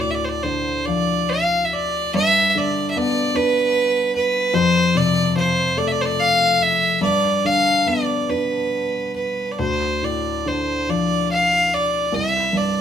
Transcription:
Already playing: felt piano D2
0.00 felt piano A2, fiddle D5
0.11 fiddle E5
0.15 fiddle D5
0.24 fiddle C5
0.29 fiddle D5
0.43 felt piano D3, fiddle C5
0.85 felt piano F3, fiddle D5
1.29 fiddle F5
1.65 fiddle E5
1.73 fiddle D5
2.14 felt piano G2, fiddle E5
2.50 fiddle E5
2.55 felt piano D3, fiddle D5
2.90 fiddle E5
2.96 felt piano B3, fiddle D5
3.35 felt piano D4, fiddle B4
4.15 fiddle B4
4.54 felt piano F2, fiddle C5
4.95 felt piano C3, fiddle D5
5.36 felt piano F3, fiddle C5
5.77 felt piano A3, fiddle D5
5.87 fiddle E5
5.92 fiddle D5
6.01 fiddle C5
6.05 fiddle D5
6.20 fiddle F5
6.62 fiddle E5
7.01 felt piano G2, fiddle D5
7.45 felt piano D3, fiddle F5
7.87 felt piano B3, fiddle D5
8.30 felt piano D4, fiddle B4
9.16 fiddle B4
9.51 fiddle D5
9.59 felt piano D2, fiddle C5
10.02 felt piano A2, fiddle D5
10.46 felt piano D3, fiddle C5
10.89 felt piano F3, fiddle D5
11.31 fiddle F5
11.74 fiddle D5
12.12 felt piano C2, fiddle E5
12.53 felt piano G2
12.57 fiddle D5

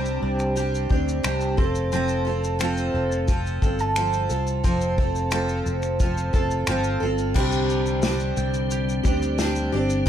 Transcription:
Already playing: fretless electric bass C2, steel-string acoustic guitar C3 G3 C4 D4 G4, mandolin G3 G4 D5 G5
0.05 shaker
0.22 fretless electric bass C2, mandolin D5
0.39 finger snap, shaker
0.56 steel-string acoustic guitar G3 C4 D4, mandolin G4, shaker
0.60 steel-string acoustic guitar G4
0.75 shaker
0.89 fretless electric bass D2, steel-string acoustic guitar C4 D4 G4, mandolin G5, kick
1.09 shaker
1.23 fretless electric bass C2, steel-string acoustic guitar C3 G3 C4 D4 G4, mandolin G4, finger snap, shaker
1.41 shaker
1.57 fretless electric bass F1, mandolin C4, steel-string acoustic guitar C4 F4 A4, kick
1.75 shaker
1.92 steel-string acoustic guitar F3 C4 F4 A4, mandolin C4, shaker
2.09 shaker
2.25 steel-string acoustic guitar C4 F4 A4, mandolin A4
2.44 shaker
2.59 steel-string acoustic guitar F3 C4 F4 A4, mandolin F4, finger snap, shaker
2.77 shaker
2.94 fretless electric bass F1, mandolin A4
3.12 shaker
3.28 steel-string acoustic guitar F3 C4 F4 A4, mandolin F4, kick, shaker
3.47 shaker
3.62 fretless electric bass G1, steel-string acoustic guitar C4 F4 A4, mandolin G5, kick, shaker
3.79 mandolin A5, shaker
3.96 steel-string acoustic guitar F3 C4 F4 A4, mandolin F4, finger snap, shaker
4.13 shaker
4.29 fretless electric bass C2, steel-string acoustic guitar C4 F4 A4, mandolin A4, shaker
4.47 shaker
4.64 fretless electric bass F1, steel-string acoustic guitar F3 C4 F4 A4, mandolin C4, kick, shaker
4.81 shaker
4.98 steel-string acoustic guitar C4 F4 A4, mandolin A4, kick
5.15 shaker
5.31 steel-string acoustic guitar F3 C4 F4 A4, mandolin F4, finger snap, shaker
5.49 shaker
5.66 fretless electric bass F1, mandolin A4, shaker
5.82 finger snap, shaker
6.00 steel-string acoustic guitar F3 C4 F4 A4, mandolin F4, kick, shaker
6.17 shaker
6.33 fretless electric bass F1, steel-string acoustic guitar C4 F4 A4, mandolin A5, kick, shaker
6.51 shaker
6.67 fretless electric bass G1, steel-string acoustic guitar F3 C4 F4 A4, mandolin F4, finger snap, shaker
6.84 shaker
7.00 fretless electric bass G1, steel-string acoustic guitar C4 F4 A4, mandolin A4
7.18 shaker
7.34 fretless electric bass C2, steel-string acoustic guitar C3 G3 C4 D4 G4, tonewheel organ D3 G3 C4, mandolin G3 G5, kick, crash
7.52 shaker
7.70 mandolin G4, shaker
7.86 shaker
8.02 steel-string acoustic guitar G3 C4 D4 G4, mandolin D5, snare, shaker
8.20 shaker
8.37 fretless electric bass C2, mandolin G5, shaker
8.54 shaker
8.71 mandolin G4, shaker
8.89 shaker
9.03 fretless electric bass D2, steel-string acoustic guitar C4 D4 G4, mandolin D5, kick, shaker
9.22 shaker
9.38 steel-string acoustic guitar G3 C4 D4 G4, mandolin G5, snare, shaker
9.55 shaker
9.72 fretless electric bass G1, steel-string acoustic guitar C4 D4 G4, mandolin D5
9.90 shaker
10.06 steel-string acoustic guitar C3

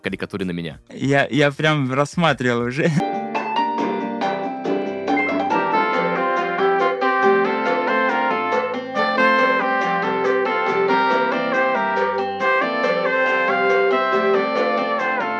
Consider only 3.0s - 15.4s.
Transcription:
Already playing: steel-string acoustic guitar D3 A#3 D4 G4, cuban tres G5
3.13 upright bass D2, maracas
3.34 cuban tres A5, muted steel-string acoustic guitar stroke, high bongo, maracas
3.56 steel-string acoustic guitar A#3 D4 G4, cuban tres A#5, maracas
3.77 upright bass C2, steel-string acoustic guitar D3 A#3 D4 G4, high bongo, low bongo, maracas
3.99 steel-string acoustic guitar A#3 D4 G4, maracas
4.21 steel-string acoustic guitar C3 E3 G3 C4 E4, cuban tres G5, high bongo, maracas
4.43 steel-string acoustic guitar G3 C4 E4, high bongo, maracas
4.64 steel-string acoustic guitar C3 E3 G3 C4 E4, high bongo, maracas
4.85 upright bass G2, high bongo, maracas
5.07 cuban tres G5, muted steel-string acoustic guitar stroke, high bongo, maracas
5.19 cuban tres C5
5.28 steel-string acoustic guitar G3 C4 E4, cuban tres E5, high bongo, maracas
5.39 cuban tres G5
5.49 upright bass F2, steel-string acoustic guitar C3 E3 G3 C4 E4, flute G4, trumpet A#4, cuban tres A5, low bongo, maracas
5.71 steel-string acoustic guitar G3 C4 E4, flute F4, trumpet A4, low bongo, maracas
5.93 steel-string acoustic guitar F3 G3 C4 G4, cuban tres C4, cowbell, maracas
6.15 steel-string acoustic guitar G3 C4 G4, flute C4, trumpet F4, maracas
6.36 steel-string acoustic guitar F3 G3 C4 G4, cuban tres F4, cowbell, maracas
6.58 upright bass F2, flute E4, cuban tres G4, trumpet G4, cowbell, maracas
6.79 flute C4, trumpet F4, muted steel-string acoustic guitar stroke, cowbell, maracas
7.01 flute C4, cuban tres C4, trumpet G4, maracas
7.22 upright bass D2, steel-string acoustic guitar F3 G3 C4 G4, cuban tres G4, cowbell, maracas
7.44 steel-string acoustic guitar G3 C4 G4, cuban tres C4, flute F4, trumpet A4, cowbell, maracas
7.65 steel-string acoustic guitar D3 A3 C4 F4, cuban tres F4, cowbell, maracas
7.87 steel-string acoustic guitar A3 C4 F4, cuban tres C4, flute A4, trumpet C5, maracas
8.09 steel-string acoustic guitar D3 A3 C4 F4, flute F4, trumpet A#4, cowbell, maracas
8.30 upright bass A1, cuban tres F4, flute F4, trumpet A4, maracas
8.52 cuban tres A4, muted steel-string acoustic guitar stroke, cowbell, maracas
8.74 cuban tres C4, maracas
8.95 upright bass F1, steel-string acoustic guitar D3 A3 C4 F4, flute A4, trumpet D5, cowbell, maracas
9.16 steel-string acoustic guitar A3 C4 F4, cuban tres F4, flute A4, trumpet C5, maracas
9.38 steel-string acoustic guitar F3 G3 C4 G4, cuban tres C4, cowbell, maracas
9.60 steel-string acoustic guitar G3 C4 G4, flute C4, trumpet G4, maracas
9.81 steel-string acoustic guitar F3 G3 C4 G4, cuban tres F4, cowbell, maracas
10.02 upright bass C2, flute F4, cuban tres G4, trumpet A4, cowbell, maracas
10.24 flute C4, trumpet G4, muted steel-string acoustic guitar stroke, cowbell, maracas
10.45 cuban tres C4, flute F4, trumpet A4, maracas
10.66 upright bass C2, steel-string acoustic guitar F3 G3 C4 G4, cuban tres G4, cowbell, maracas
10.88 steel-string acoustic guitar G3 C4 G4, cuban tres C4, flute G4, trumpet A#4, cowbell, maracas
11.10 steel-string acoustic guitar C3 E3 A#3 C4 E4, cuban tres E4, cowbell, maracas
11.32 steel-string acoustic guitar E3 A#3 C4 E4, cuban tres C4, flute A#4, trumpet D5, maracas
11.53 steel-string acoustic guitar E3 A#3 C4 E4, flute G4, trumpet C5, cowbell, maracas
11.75 upright bass G2, cuban tres E4, flute G4, trumpet A#4, maracas
11.96 cuban tres G4, muted steel-string acoustic guitar stroke, cowbell, maracas
12.18 cuban tres C4, maracas
12.40 upright bass F2, steel-string acoustic guitar E3 A#3 C4 E4, flute G4, trumpet C5, cowbell, maracas
12.61 steel-string acoustic guitar E3 A#3 C4 E4, cuban tres F4, flute A4, trumpet D5, maracas
12.83 steel-string acoustic guitar F3 G3 C4 G4, cuban tres C4, cowbell, maracas
13.04 steel-string acoustic guitar G3 C4 G4, flute A4, trumpet C5, maracas
13.25 steel-string acoustic guitar F3 G3 C4 G4, cuban tres F4, cowbell, maracas
13.47 upright bass C2, cuban tres G4, flute C5, trumpet F5, cowbell, maracas
13.69 muted steel-string acoustic guitar stroke, cowbell, maracas
13.90 cuban tres C4, flute C5, trumpet E5, maracas
14.11 upright bass D2, steel-string acoustic guitar F3 G3 C4 G4, cuban tres G4, cowbell, maracas
14.33 steel-string acoustic guitar G3 C4 G4, cuban tres C4, flute A4, trumpet D5, cowbell, maracas
14.55 steel-string acoustic guitar D3 A3 C4 F4, cuban tres F4, cowbell, maracas
14.77 steel-string acoustic guitar A3 C4 F4, cuban tres C4, maracas
14.99 steel-string acoustic guitar D3 A3 C4 F4, flute A4, trumpet C5, cowbell, maracas
15.20 upright bass A1, cuban tres F4, flute F4, trumpet A4, maracas

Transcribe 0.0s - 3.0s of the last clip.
карикатуре на меня? Я, я прям рассматривал уже,